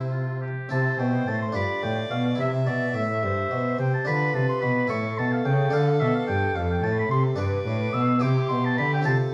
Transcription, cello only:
Already playing: C3
0.71 C3
1.00 B2
1.28 A2
1.55 G2
1.84 A2
2.12 B2
2.40 C3
2.68 B2
2.96 A2
3.24 G2
3.51 B2
3.79 C3
4.07 D3
4.35 C3
4.63 B2
4.91 A2
5.19 B2
5.47 C#3
5.74 D3
6.02 B2
6.29 G2
6.57 F2
6.84 A2
7.11 C3
7.39 G2
7.67 A2
7.95 B2
8.22 C3
8.51 B2
8.79 D3
9.06 C3

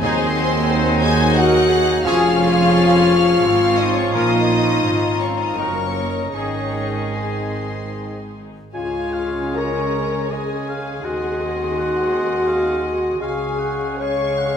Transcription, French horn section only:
0.02 C4
1.04 G#4
1.38 F#4
2.06 F4
3.80 D#4
3.98 C#4
4.16 D#4
5.23 C#4
5.39 D#4
5.56 C#4
6.35 C#4
7.18 C4
8.74 F4
9.56 A#4
10.32 G#4
11.04 F#4
13.20 G#4
13.98 C#5

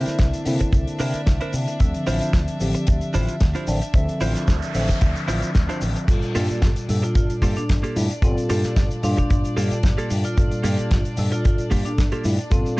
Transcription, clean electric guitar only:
Already playing: D4 E4 A#4 C5
0.61 muted clean electric guitar stroke
0.73 muted clean electric guitar stroke
1.00 D4 E4 A#4 C5
1.41 D4 E4 A#4 C5
1.68 muted clean electric guitar stroke
2.07 D4 E4 F4 C5
2.75 muted clean electric guitar stroke
2.87 muted clean electric guitar stroke
3.14 D4 E4 F4 C5
3.55 D4 E4 F4 C5
3.82 muted clean electric guitar stroke
4.21 D4 E4 F4 C5
4.89 muted clean electric guitar stroke
5.01 muted clean electric guitar stroke
5.28 D4 E4 F4 C5
5.69 D4 E4 F4 C5
5.96 muted clean electric guitar stroke
6.35 A#3 F4 G4 A4
7.03 muted clean electric guitar stroke
7.15 muted clean electric guitar stroke
7.42 A#3 F4 G4 A4
7.83 A#3 F4 G4 A4
8.10 muted clean electric guitar stroke
8.50 A#3 F4 G4 A4
9.17 muted clean electric guitar stroke
9.30 muted clean electric guitar stroke
9.57 A#3 F4 G4 A4
9.98 A#3 F4 G4 A4
10.25 muted clean electric guitar stroke
10.64 A#3 F4 G4 A4
11.32 muted clean electric guitar stroke
11.44 muted clean electric guitar stroke
11.71 A#3 F4 G4 A4
12.12 A#3 F4 G4 A4
12.39 muted clean electric guitar stroke

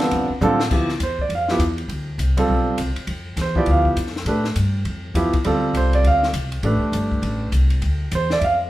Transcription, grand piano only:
Already playing: D3 G3 C4 F4 A4
0.41 D3 G3 C4 F4 A4
0.70 F3 B3 E4 G4
1.03 C5
1.21 D5
1.35 F5
1.49 F3 B3 E4 G4
2.37 G3 C4 F4 A4
3.41 C5
3.56 F3 B3 E4 G4 D5
3.71 F5
4.27 A3 D4 G4 B4
5.15 F3 B3 E4 G4
5.45 G3 C4 F4 A4
5.77 C5
5.95 D5
6.07 F5
6.64 A3 D4 G4 B4
8.15 C5
8.32 D5
8.40 E5
8.44 F5

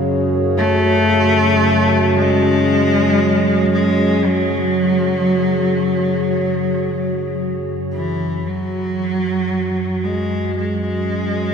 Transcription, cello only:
0.57 A3
2.16 G#3
3.72 G#3
4.26 F#3
7.93 E3
8.46 F#3
10.04 G#3
10.57 G#3

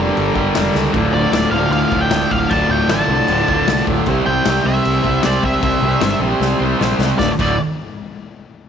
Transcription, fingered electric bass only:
0.17 G1
0.35 G1
0.56 F1
0.75 C#2
0.94 D1
1.13 D1
1.32 D1
1.51 D1
1.70 D2
1.92 D1
2.10 D1
2.32 D1
2.52 D1
2.69 D1
2.88 A1
3.08 C2
3.28 D1
3.49 D1
3.67 C2
3.87 D1
4.07 C2
4.27 C2
4.46 C2
4.65 C2
4.86 C2
5.05 C2
5.25 C2
5.44 C2
5.63 C2
5.82 C2
6.00 G1
6.20 A#1
6.40 C2
6.60 C2
6.80 A#1
6.99 C2
7.19 D1
7.39 D1

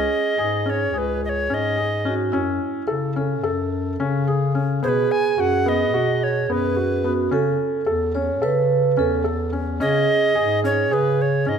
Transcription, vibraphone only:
Already playing: G#4
2.06 F#4
2.32 E4
3.17 A4
4.84 G#4
7.05 F#4
7.33 A4
8.15 C#5
8.43 B4
8.99 A4
9.82 G#4

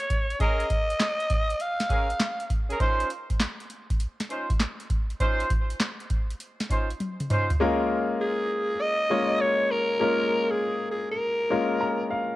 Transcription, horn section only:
0.40 C#4 G#4 A#4
1.90 C#4 G#4 A#4
2.70 C#4 G#4 A#4
2.80 C#4 D#4 F4 C5
4.30 C#4 D#4 F4 C5
5.20 C#4 D#4 F4 C5
6.70 C#4 D#4 F4 C5
7.30 C#4 D#4 F4 C5

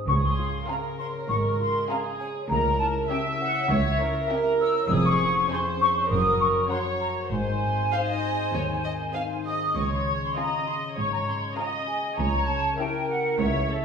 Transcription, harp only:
Already playing: G#4
0.08 C#3
0.38 F4
0.69 G#4
0.99 C#5
1.29 G#3
1.60 F4
1.90 G#4
2.20 C#5
2.50 C#3
2.80 E4
3.11 G4
3.41 C#5
3.71 C#4
4.01 E4
4.31 G4
4.61 C#5
4.91 F2
5.21 C#4
5.51 G#4
5.81 C#5
6.11 F#2
6.41 C#4
6.71 F#4
7.01 A#4
7.32 G#2
7.62 C4
7.92 D#4
8.23 G#4
8.54 D#3
8.84 C4
9.14 D#4
9.45 G#4
9.76 C#3
10.06 C#4
10.37 F4
10.67 G#4
10.97 G#3
11.27 C#4
11.58 F4
11.88 G#4
12.18 C#3
12.48 C#4
12.78 E4
13.09 G4
13.39 C#3
13.70 C#4

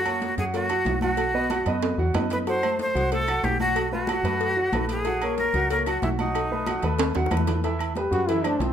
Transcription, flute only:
Already playing: F#4
0.38 G#4
0.54 F#4
1.02 F#4
2.32 B4
2.48 C5
2.81 C5
3.13 A4
3.44 G4
3.61 F#4
3.93 F#4
4.91 G#4
5.38 A#4
5.70 A#4
5.86 F#4
6.03 E4
6.18 D#4

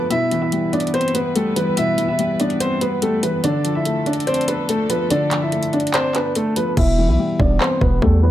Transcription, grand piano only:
0.10 E4 E5
0.42 E4 E5
0.73 D4 D5
0.94 C4 C5
1.15 B3 B4
1.35 A3 A4
1.56 B3 B4
1.77 E4 E5
2.08 E4 E5
2.40 D4 D5
2.60 C4 C5
2.81 B3 B4
3.02 A3 A4
3.23 B3 B4
3.44 D4 D5
3.75 E4 E5
4.06 D4 D5
4.27 C4 C5
4.48 B3 B4
4.69 A3 A4
4.90 B3 B4
5.10 D4 D5
5.42 E4 E5
5.73 D4 D5
5.94 C4 C5
6.15 B3 B4
6.36 A3 A4
6.57 B3 B4
6.77 E4 E5
7.08 E4 E5
7.40 D4 D5
7.61 C4 C5
7.82 B3 B4
8.02 A3 A4
8.23 B3 B4

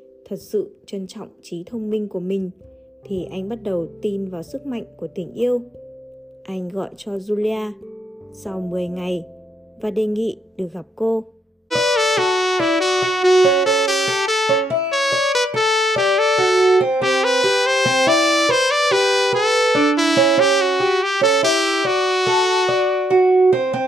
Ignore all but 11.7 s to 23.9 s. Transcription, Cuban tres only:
11.75 D5
12.17 A4
12.60 D5
13.02 F#4
13.44 C#4
13.66 C#4
14.08 A4
14.49 C#4
14.70 E4
15.12 D5
15.54 A4
15.96 D5
16.38 F#4
16.81 C4
17.02 C4
17.44 G4
17.85 C4
18.07 E4
18.49 B4
18.91 G4
19.33 B4
19.75 D4
20.17 C#4
20.38 C#4
20.80 G4
21.21 C#4
21.43 E4
21.85 D5
22.27 A4
22.69 D5
23.10 F#4
23.53 C4
23.73 C4

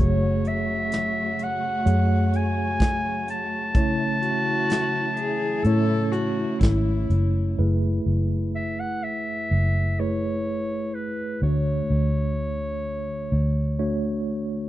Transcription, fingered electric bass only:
0.00 F#1
1.86 F#2
3.75 A1
5.65 A2
6.61 G#1
7.10 F#1
7.59 F#1
8.06 F#1
9.51 F#1
11.42 D2
11.90 D2
13.32 D2

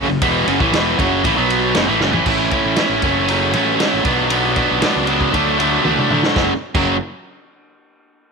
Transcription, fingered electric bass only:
0.08 F#1
0.21 E1
0.47 F#1
0.60 A1
0.72 E1
0.99 F#1
1.24 A1
1.37 B1
1.75 F#1
1.87 A1
2.00 F#1
2.13 A1
2.26 A1
2.64 A1
2.89 A1
3.03 F#1
3.54 A1
3.93 A1
4.05 B1
4.71 B1
4.96 C#2
5.34 D2
5.85 D2
6.12 D3
6.36 F#1
6.75 F#1

